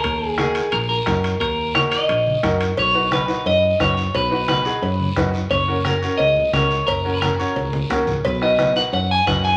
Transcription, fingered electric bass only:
\new Staff \with { instrumentName = "Fingered electric bass" } { \clef bass \time 4/4 \key ces \lydian \tempo 4 = 176 ees,2 bes,,4 ges,4 | ees,2 bes,,4 ges,4 | b,,2 fis,4 fis,4 | b,,2 fis,4 fis,4 |
ges,,2 des,4 des,4 | ges,,2 des,4 ees,8 des,8 | b,,2 fis,4 fis,4 | }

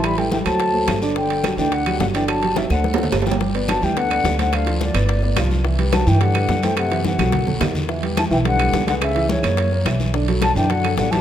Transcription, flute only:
\new Staff \with { instrumentName = "Flute" } { \time 4/4 \key g \major \tempo 4 = 214 b''8 g''8 g''8 a''2 r8 | g''4. g''8 fis''4 fis''8 g''8 | a''4 e''8 fis''4. r4 | r4 a''8 g''8 fis''4. fis''8 |
f''4 d''2~ d''8 r8 | r4 a''8 g''8 fis''4. g''8 | fis''4 fis''2~ fis''8 r8 | r4 a''8 g''8 fis''4. fis''8 |
e''4 cis''2~ cis''8 r8 | r4 a''8 g''8 fis''4 fis''8 a''8 | }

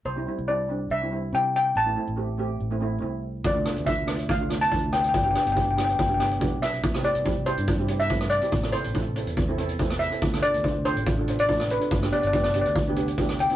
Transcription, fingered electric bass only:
\new Staff \with { instrumentName = "Fingered electric bass" } { \clef bass \time 4/4 \key c \major \tempo 4 = 142 c,8 r16 c,4~ c,16 c,4 c4 | a,,8 r16 a,,4~ a,,16 a,,4 c,4 | d,8 r16 d,4~ d,16 d,4 d,4 | g,,8 r16 g,,4~ g,,16 g,,4 b,,4 |
c,8 r16 c,4 g,2 r16 | a,,8 r16 a,,4 e,2 r16 | d,8 r16 d,4 a,,2 r16 | g,,8 r16 g,,4 d,2 r16 | }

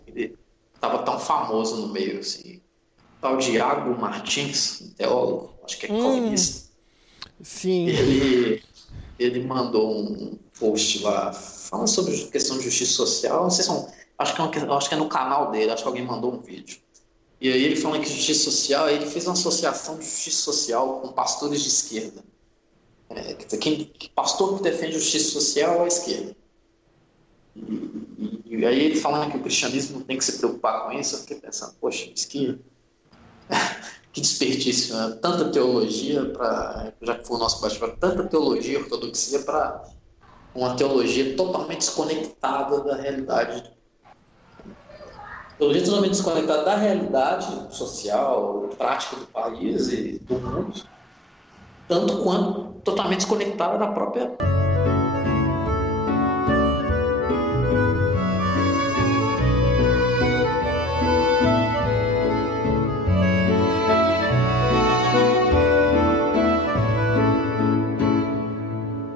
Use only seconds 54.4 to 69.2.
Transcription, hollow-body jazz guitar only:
\new Staff \with { instrumentName = "Hollow-body jazz guitar" } { \time 3/4 \key a \major \tempo 4 = 146 r4 <a cis' e' fis'>8 r8 <a cis' e' fis'>8 r8 | r4 <a cis' d' fis'>8 r8 <a cis' d' fis'>8 r8 | r4 <b d' e' gis'>8 r8 <b d' e' gis'>8 r8 | r4 <cis' e' fis' a'>8 r8 <cis' e' fis' a'>8 r8 |
r4 <b dis' fis' a'>8 r8 <b dis' fis' a'>8 r8 | r4 <b d' e' a'>8 r8 <b d' e' a'>8 r8 | r4 <a cis' e' gis'>8 r8 <a cis' e' gis'>8 r8 | r4 <a cis' e' fis'>8 r8 <a cis' e' fis'>8 r8 |
r4 <a b dis' fis'>8 r8 <a b dis' fis'>8 r8 | r4 <a b d' e'>8 r8 <a b d' e'>8 r8 | r4 <a cis' e' gis'>8 r8 <a cis' e' gis'>8 r8 | <a cis' e' gis'>8 r2 r8 | }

